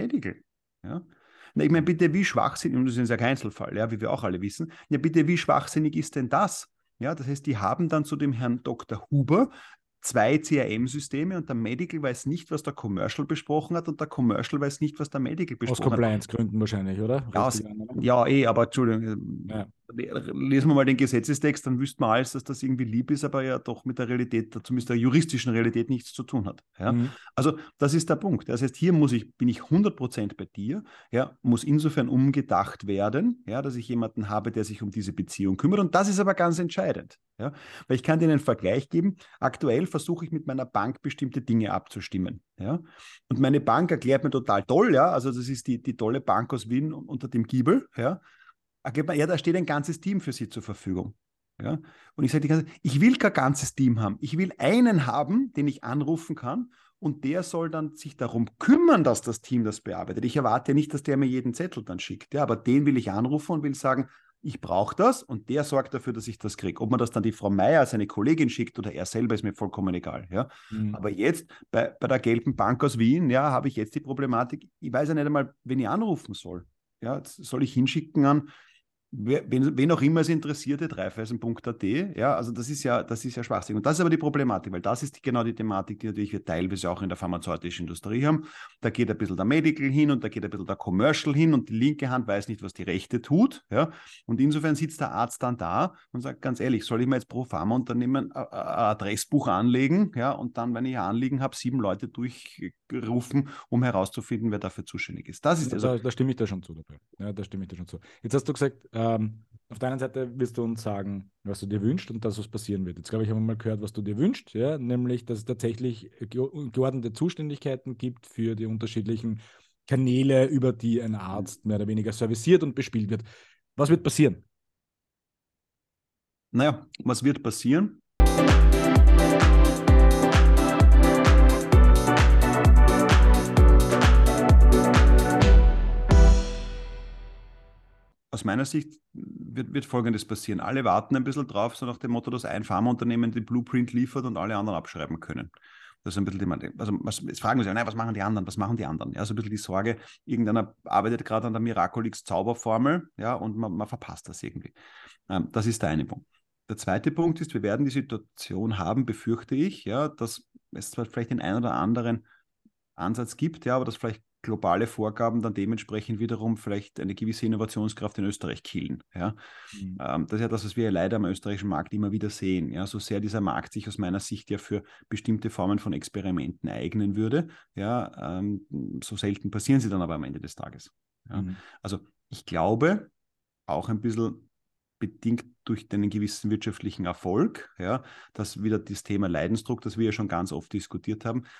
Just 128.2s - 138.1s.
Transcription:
Already playing: grand piano E3 C4 D4 G4
128.26 open hi-hat, shaker
128.37 grand piano E3 C4 D4 G4, supersaw synth C4 D4 E4 G4 D5, closed hi-hat, shaker
128.49 kick, clap, closed hi-hat, shaker
128.61 closed hi-hat, shaker
128.72 supersaw synth C4 D4 E4 G4 E5, open hi-hat, shaker
128.84 closed hi-hat, shaker
128.95 kick, closed hi-hat, shaker
129.07 supersaw synth C4 D4 E4 G4 D5, closed hi-hat, shaker
129.17 grand piano E3 C4 D4 G4, open hi-hat, shaker
129.30 closed hi-hat, shaker
129.41 supersaw synth C4 D4 E4 G4 C5, kick, clap, closed hi-hat, shaker
129.53 closed hi-hat, shaker
129.65 open hi-hat, shaker
129.76 closed hi-hat, shaker
129.87 grand piano E3 C4 D4 G4, supersaw synth C4 D4 E4 G4 D5, kick, closed hi-hat, shaker
129.99 closed hi-hat, shaker
130.11 open hi-hat, shaker
130.21 grand piano E3 C4 D4 G4, supersaw synth C4 D4 E4 G4 D5, closed hi-hat, shaker
130.34 kick, clap, closed hi-hat, shaker
130.46 closed hi-hat, shaker
130.57 supersaw synth C4 D4 E4 G4 E5, open hi-hat, shaker
130.68 closed hi-hat, shaker
130.80 kick, closed hi-hat, shaker
130.91 supersaw synth C4 D4 E4 G4 D5, closed hi-hat, shaker
131.02 grand piano E3 C4 D4 G4, open hi-hat, shaker
131.15 closed hi-hat, shaker
131.26 supersaw synth C4 D4 E4 G4 C5, kick, clap, closed hi-hat, shaker
131.38 closed hi-hat, shaker
131.49 open hi-hat, shaker
131.61 closed hi-hat, shaker
131.72 grand piano B2 F#3 B3 D4 A4, supersaw synth B3 D4 F#4 A4 D5, kick, closed hi-hat, shaker
131.84 closed hi-hat, shaker
131.95 open hi-hat, shaker
132.06 grand piano B2 F#3 B3 D4 A4, supersaw synth B3 D4 F#4 A4 D5, closed hi-hat, shaker
132.18 kick, clap, closed hi-hat, shaker
132.30 closed hi-hat, shaker
132.42 supersaw synth B3 D4 F#4 A4 E5, open hi-hat, shaker
132.53 closed hi-hat, shaker
132.65 kick, closed hi-hat, shaker
132.76 supersaw synth B3 D4 F#4 A4 D5, closed hi-hat, shaker
132.87 grand piano B2 F#3 B3 D4 A4, open hi-hat, shaker
132.99 closed hi-hat, shaker
133.11 supersaw synth B3 D4 F#4 A4 B4, kick, clap, closed hi-hat, shaker
133.22 closed hi-hat, shaker
133.34 open hi-hat, shaker
133.45 closed hi-hat, shaker
133.56 grand piano B2 F#3 B3 D4 A4, supersaw synth B3 D4 F#4 A4 D5, kick, closed hi-hat, shaker
133.68 closed hi-hat, shaker
133.80 open hi-hat, shaker
133.90 grand piano B2 F#3 B3 D4 A4, supersaw synth B3 D4 F#4 A4 D5, clap, closed hi-hat, shaker
134.03 kick, clap, closed hi-hat, shaker
134.15 closed hi-hat, shaker
134.26 supersaw synth B3 D4 F#4 A4 E5, open hi-hat, shaker
134.38 closed hi-hat, shaker
134.49 kick, closed hi-hat, shaker
134.61 supersaw synth B3 D4 F#4 A4 D5, closed hi-hat, shaker
134.71 grand piano B2 F#3 B3 D4 A4, open hi-hat, shaker
134.84 supersaw synth B3 D4 F#4 A4 E5, closed hi-hat, shaker
134.95 supersaw synth B3 D4 F#4 A4 F#5, kick, clap, closed hi-hat, shaker
135.07 closed hi-hat, shaker
135.19 open hi-hat, shaker
135.30 closed hi-hat, shaker
135.40 analog synth bass E2, grand piano G3 B3 E4 B4, supersaw synth E4 G4 B4, kick, snare, impact
136.09 analog synth bass E2, grand piano G3 B3 E4 B4, supersaw synth E4 G4 B4, kick, crash

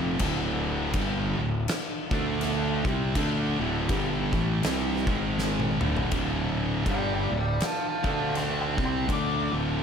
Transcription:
Already playing: fingered electric bass F1, distorted electric guitar F2 C3 F3
0.19 fingered electric bass D1, distorted electric guitar D2 A2 D3, kick, crash
0.94 fingered electric bass G1, distorted electric guitar G2 D3 G3, kick, crash
1.37 fingered electric bass D1, distorted electric guitar D2 A2
1.68 snare, crash
2.11 fingered electric bass D2, distorted electric guitar D3 A3 D4, kick
2.41 snare, crash
2.85 fingered electric bass C2, distorted electric guitar C3 G3 C4, kick
3.15 fingered electric bass D2, distorted electric guitar D3 A3 D4, kick, crash
3.58 fingered electric bass D1, distorted electric guitar D2 A2 D3
3.89 fingered electric bass G1, distorted electric guitar G2 D3 G3, kick, crash
4.33 fingered electric bass A1, distorted electric guitar A2 E3 A3, kick
4.63 fingered electric bass C2, distorted electric guitar C3 G3 C4, snare, crash
5.06 fingered electric bass G#1, distorted electric guitar G#2 D#3 G#3, kick
5.39 snare
5.60 high tom
5.80 fingered electric bass D1, distorted electric guitar D2 A2 D3, mid tom
5.97 floor tom
6.11 fingered electric bass D1, distorted electric guitar D2 A2 D3, kick, crash
6.86 fingered electric bass G1, distorted electric guitar G2 D3 G3, kick, crash
6.90 lead electric guitar D5 G5
7.14 lead electric guitar D5 G5
7.30 fingered electric bass D1, distorted electric guitar D2 A2
7.40 lead electric guitar D5 G5
7.60 lead electric guitar F5, snare, crash
7.65 lead electric guitar A5
7.89 lead electric guitar F5 A5
8.03 fingered electric bass D2, distorted electric guitar D3 A3 D4, kick
8.11 lead electric guitar F5 A5
8.35 lead electric guitar G5 C6, snare, crash
8.61 lead electric guitar G5 C6
8.77 fingered electric bass C2, distorted electric guitar C3 G3 C4, kick
8.85 lead electric guitar G5 C6
9.07 fingered electric bass D2, distorted electric guitar D3 A3 D4, kick, crash
9.12 lead electric guitar D6
9.52 fingered electric bass D1, distorted electric guitar D2 A2 D3

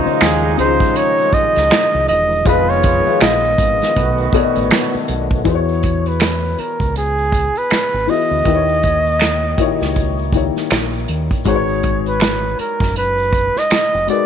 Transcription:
Already playing: horn section C3 G#3 D#4, upright piano C#3 F4 C5 C#5 D#5, tonewheel organ D#3 F3 G#3 D#4
0.06 upright piano C#3 F4 C5 C#5, muted fingered electric bass stroke, shaker
0.10 upright piano F5
0.20 fingered electric bass D#2, flugelhorn G#4, finger snap, snare, closed hi-hat, shaker
0.44 shaker
0.57 fingered electric bass C#2, upright piano C#3 D#4 G#4, flugelhorn C5, closed hi-hat, shaker
0.62 upright piano D#5
0.66 upright piano F4
0.80 kick, closed hi-hat, shaker
0.96 flugelhorn C#5, closed hi-hat, shaker
1.19 shaker
1.33 flugelhorn D#5, muted fingered electric bass stroke, kick, closed hi-hat
1.56 fingered electric bass C#2, snare, closed hi-hat, shaker
1.70 finger snap, snare, closed hi-hat, shaker
1.94 fingered electric bass C2, shaker
2.08 fingered electric bass E1, flugelhorn D#5, closed hi-hat
2.31 shaker
2.45 fingered electric bass F1, tonewheel organ D#3 G#3 B3 F4, upright piano F3 F4 G#4 B4, horn section G#3 B3 F4, flugelhorn B4, kick, closed hi-hat, shaker
2.49 upright piano D#5
2.69 flugelhorn C#5, shaker
2.83 kick, closed hi-hat, shaker
3.05 upright piano F3 F4 G#4 B4, muted fingered electric bass stroke, shaker
3.09 upright piano F5
3.21 fingered electric bass A#1, flugelhorn D#5, finger snap, snare, closed hi-hat, shaker
3.44 shaker
3.58 fingered electric bass G#1, kick, closed hi-hat, shaker
3.81 snare, closed hi-hat, shaker
3.95 fingered electric bass B1, horn section D#3 B3 F#4, tonewheel organ A3 F#4, kick, closed hi-hat, shaker
4.18 shaker
4.32 upright piano B2 B3 A4 C#5 D5, kick, closed hi-hat
4.43 upright piano D#5
4.56 fingered electric bass A1, closed hi-hat, shaker
4.70 finger snap, snare, closed hi-hat, shaker
4.93 muted fingered electric bass stroke, shaker
5.08 fingered electric bass B1, closed hi-hat
5.31 kick, shaker
5.44 fingered electric bass E2, upright piano E3 B3 F#4 G#4, flugelhorn C#5, kick, closed hi-hat, shaker
5.48 upright piano C5
5.55 upright piano C#5
5.68 shaker
5.83 kick, closed hi-hat
6.06 flugelhorn B4, closed hi-hat, shaker
6.20 finger snap, snare, closed hi-hat, shaker
6.44 shaker
6.58 flugelhorn A#4, muted fingered electric bass stroke, closed hi-hat
6.80 fingered electric bass C#2, kick, closed hi-hat, shaker
6.96 flugelhorn G#4, closed hi-hat, shaker
7.18 shaker
7.32 kick, closed hi-hat, shaker
7.55 flugelhorn B4, closed hi-hat, shaker
7.70 finger snap, muted fingered electric bass stroke, snare, closed hi-hat, shaker
7.93 fingered electric bass G#1, shaker
8.07 upright piano E3 B3 F#4 G#4, flugelhorn D#5, open hi-hat, shaker
8.11 upright piano E4
8.30 fingered electric bass D2, shaker
8.44 fingered electric bass D#2, upright piano D#3 A#3 E4 G4, kick, closed hi-hat, shaker
8.48 upright piano B4
8.55 upright piano C#5
8.68 shaker
8.83 kick, closed hi-hat
9.06 shaker
9.20 finger snap, snare, closed hi-hat, shaker
9.43 shaker
9.57 upright piano D#3 A#3 E4 F#4 C#5, kick, closed hi-hat
9.67 upright piano G4
9.81 fingered electric bass C#2, snare, shaker
9.96 kick, closed hi-hat, shaker
10.18 shaker
10.32 upright piano D#3 A#3 E4 G4, kick, closed hi-hat, shaker
10.36 upright piano C#5
10.56 snare, shaker
10.70 fingered electric bass A#1, finger snap, snare, closed hi-hat, shaker
10.93 shaker
11.08 fingered electric bass D#2, closed hi-hat, shaker
11.30 kick, closed hi-hat, shaker
11.44 fingered electric bass G#1, upright piano G#3 D#4 F#4 G#4 B4, flugelhorn C#5, kick, closed hi-hat, shaker
11.49 upright piano C5
11.55 upright piano C#5
11.69 shaker
11.83 kick, closed hi-hat
12.06 flugelhorn B4, closed hi-hat, shaker
12.20 finger snap, snare, closed hi-hat, shaker
12.43 shaker
12.59 flugelhorn A#4, muted fingered electric bass stroke, closed hi-hat
12.80 fingered electric bass F#1, kick, snare, closed hi-hat, shaker
12.96 flugelhorn B4, closed hi-hat, shaker
13.18 shaker
13.33 kick, closed hi-hat, shaker
13.57 flugelhorn D#5, snare, shaker
13.70 finger snap, muted fingered electric bass stroke, snare, closed hi-hat, shaker
13.94 fingered electric bass F1, shaker
14.07 upright piano G#3 D#4 F#4 A#4 B4, flugelhorn D5, closed hi-hat, shaker
14.11 upright piano G#4

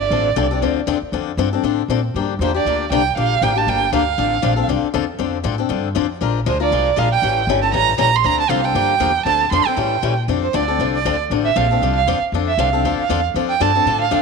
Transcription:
Already playing: violin D5
0.10 upright bass A1, steel-string acoustic guitar D3 F3 C4 D4 A4
0.36 upright bass C2, steel-string acoustic guitar D3 F3 C4 D4 A4
0.51 steel-string acoustic guitar C4 D4 A4
0.61 upright bass D2, steel-string acoustic guitar D3 F3 C4 D4 A4
0.87 upright bass E2, steel-string acoustic guitar D3 F3 C4 D4 A4
1.02 muted upright bass stroke
1.12 upright bass F2, steel-string acoustic guitar D3 F3 C4 D4 A4
1.37 upright bass G2, steel-string acoustic guitar D3 F3 C4 D4 A4
1.53 steel-string acoustic guitar C4 D4 A4
1.63 upright bass A2, steel-string acoustic guitar D3 F3 C4 D4 A4
1.88 upright bass A#2, steel-string acoustic guitar D3 F3 C4 D4 A4
2.14 upright bass G2, steel-string acoustic guitar D3 F3 A#3 D4 G4
2.39 upright bass E2, steel-string acoustic guitar D3 F3 A#3 D4 G4, violin C5
2.54 steel-string acoustic guitar A#3 D4 G4, violin D5
2.65 upright bass D2, steel-string acoustic guitar D3 F3 A#3 D4 G4
2.90 upright bass C2, steel-string acoustic guitar D3 F3 A#3 D4 G4, violin G5
3.16 upright bass A#1, steel-string acoustic guitar D3 F3 A#3 D4 G4, violin F5
3.41 upright bass A1, steel-string acoustic guitar D3 F3 A#3 D4 G4, violin G5
3.56 steel-string acoustic guitar A#3 D4 G4, violin A5
3.67 upright bass G1, steel-string acoustic guitar D3 F3 A#3 D4 G4, violin G5
3.92 upright bass D2, steel-string acoustic guitar D3 F3 A#3 D4 G4, violin F5
4.18 upright bass A1, steel-string acoustic guitar D3 F3 C4 D4 A4
4.42 upright bass A#1, steel-string acoustic guitar D3 F3 C4 D4 A4
4.56 steel-string acoustic guitar C4 D4 A4
4.68 upright bass C2, steel-string acoustic guitar D3 F3 C4 D4 A4
4.83 muted upright bass stroke
4.94 upright bass E2, steel-string acoustic guitar D3 F3 C4 D4 A4
5.19 upright bass F2, steel-string acoustic guitar D3 F3 C4 D4 A4
5.44 upright bass A2, steel-string acoustic guitar D3 F3 C4 D4 A4
5.58 steel-string acoustic guitar C4 D4 A4
5.69 upright bass G2, steel-string acoustic guitar D3 F3 C4 D4 A4
5.95 upright bass F2, steel-string acoustic guitar D3 F3 C4 D4 A4
6.21 upright bass A#1, steel-string acoustic guitar F3 G#3 D4 F4 A#4
6.46 upright bass D2, steel-string acoustic guitar F3 G#3 D4 F4 A#4, violin C5
6.60 steel-string acoustic guitar D4 F4 A#4, violin D5
6.71 upright bass C2, steel-string acoustic guitar F3 G#3 D4 F4 A#4
6.96 upright bass A#1, steel-string acoustic guitar F3 G#3 D4 F4 A#4, violin F5
7.12 violin G5
7.22 upright bass A1, steel-string acoustic guitar E3 G3 C#4 E4 A4
7.47 upright bass G1, steel-string acoustic guitar E3 G3 C#4 E4 A4
7.62 steel-string acoustic guitar C#4 E4 A4, violin A5
7.73 upright bass A1, steel-string acoustic guitar E3 G3 C#4 E4 A4, violin A#5
7.98 upright bass A#1, steel-string acoustic guitar E3 G3 C#4 E4 A4, violin A#5
8.16 violin C6
8.24 upright bass D2, steel-string acoustic guitar D3 F3 C4 D4 A4, violin A#5
8.40 violin A5
8.49 upright bass C2, steel-string acoustic guitar D3 F3 C4 D4 A4, violin F5
8.64 steel-string acoustic guitar C4 D4 A4, violin G5
8.75 upright bass G2, steel-string acoustic guitar D3 F3 A#3 D4 G4
9.00 upright bass E2, steel-string acoustic guitar D3 F3 A#3 D4 G4
9.25 upright bass D2, steel-string acoustic guitar D3 F3 C4 D4 A4, violin A5
9.51 upright bass F2, steel-string acoustic guitar D3 F3 C4 D4 A4, violin C6
9.66 steel-string acoustic guitar C4 D4 A4, violin G5, muted upright bass stroke
9.76 upright bass A2, steel-string acoustic guitar E3 G3 C#4 E4 A4
10.03 upright bass A#2, steel-string acoustic guitar E3 G3 C#4 E4 A4
10.28 upright bass F2, steel-string acoustic guitar D3 F3 C4 D4 A4
10.43 violin C5
10.53 upright bass D2, steel-string acoustic guitar D3 F3 C4 D4 A4, violin D5
10.68 steel-string acoustic guitar C4 D4 A4
10.79 upright bass C2, steel-string acoustic guitar D3 F3 C4 D4 A4
10.94 violin D5
11.05 upright bass D2, steel-string acoustic guitar D3 F3 C4 D4 A4
11.30 upright bass A1, steel-string acoustic guitar D3 F3 C4 D4 A4
11.45 violin E5
11.56 upright bass A#1, steel-string acoustic guitar D3 F3 C4 D4 A4, violin F5
11.71 steel-string acoustic guitar C4 D4 A4
11.82 upright bass C2, steel-string acoustic guitar D3 F3 C4 D4 A4
11.96 violin F5
12.07 upright bass E2, steel-string acoustic guitar D3 F3 C4 D4 A4
12.21 muted upright bass stroke
12.32 upright bass F2, steel-string acoustic guitar D3 F3 C4 D4 A4
12.48 violin E5
12.57 upright bass C2, steel-string acoustic guitar D3 F3 C4 D4 A4, violin F5
12.73 steel-string acoustic guitar C4 D4 A4
12.84 upright bass D2, steel-string acoustic guitar D3 F3 C4 D4 A4
12.98 violin F5, muted upright bass stroke
13.09 upright bass E2, steel-string acoustic guitar D3 F3 C4 D4 A4
13.34 upright bass F2, steel-string acoustic guitar D3 F3 C4 D4 A4
13.49 violin G5
13.60 upright bass G2, steel-string acoustic guitar D3 F3 C4 D4 A4, violin A5
13.75 steel-string acoustic guitar C4 D4 A4
13.85 upright bass A2, steel-string acoustic guitar D3 F3 C4 D4 A4
14.01 violin F5
14.11 upright bass F2, steel-string acoustic guitar D3 F3 C4 D4 A4

